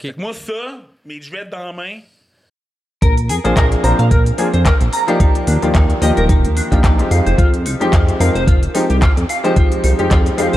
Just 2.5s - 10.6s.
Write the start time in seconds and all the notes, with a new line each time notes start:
3.02 A#1 A#4, kick, closed hi-hat
3.17 closed hi-hat
3.29 F2 G#4, open hi-hat
3.44 A#1 F3 A#3 C4 D4 G#4 C5, closed hi-hat
3.57 A#1 A#4, kick, clap, closed hi-hat
3.72 closed hi-hat
3.83 A#1 F3 A#3 C4 D4 C5 A#5, open hi-hat
3.99 A#2 F5, closed hi-hat
4.11 A#4, kick, closed hi-hat
4.26 closed hi-hat
4.38 F3 A#3 C4 D4 G#4, open hi-hat
4.54 F2 C5, closed hi-hat
4.66 A#4, kick, clap, closed hi-hat
4.81 A#1, closed hi-hat
4.93 A#5, open hi-hat
5.08 F3 A#3 D#4 G4 D5 F5, closed hi-hat
5.20 D#4, kick, closed hi-hat
5.35 closed hi-hat
5.47 D#2 D4, open hi-hat
5.62 D#2 D#3 F3 A#3 F4 G4 D5, closed hi-hat
5.75 D#2 D#4, kick, clap, closed hi-hat
5.90 closed hi-hat
6.01 D#2 D#3 F3 A#3 G4 D#5, open hi-hat
6.17 D#1 A#4, closed hi-hat
6.29 D#4, kick, closed hi-hat
6.45 D#2, closed hi-hat
6.57 D4, open hi-hat
6.71 A#1 F3 A#3 D4 D#4 F4 G4, kick, clap, closed hi-hat
6.84 D#4, kick, clap, closed hi-hat
6.98 F3 G#3 C4 D#4 G4, closed hi-hat
7.11 F2 F5, open hi-hat
7.26 F1 C5, closed hi-hat
7.38 F2 F4, kick, closed hi-hat
7.54 closed hi-hat
7.65 C2 D#4, open hi-hat
7.80 F2 F3 G#3 C4 D#4 G4, closed hi-hat
7.93 F2 F4, kick, clap, closed hi-hat
8.09 closed hi-hat
8.20 F2 F3 G#3 C4 D#4 A#4 F5, open hi-hat
8.35 F1 C5, closed hi-hat
8.47 F4, kick, closed hi-hat
8.63 closed hi-hat
8.74 F3 G#3 C4 D#4 G4, open hi-hat
8.90 C2 G4, closed hi-hat
9.02 F4, kick, clap, closed hi-hat
9.17 F2, closed hi-hat
9.29 F5, open hi-hat
9.44 F3 G#3 C4 D#4 G4 C5, closed hi-hat
9.56 F4, kick, closed hi-hat
9.72 closed hi-hat
9.84 C2 D#4, open hi-hat
9.98 F2 F3 G#3 C4 D#4 G4, closed hi-hat
10.11 F2 F4, kick, clap, closed hi-hat
10.26 closed hi-hat
10.37 F2 F3 G#3 C4 D#4 G4 F5, open hi-hat
10.53 F1 C5, closed hi-hat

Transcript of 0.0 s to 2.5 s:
Fait que moi, ça, mes dreads dans la main,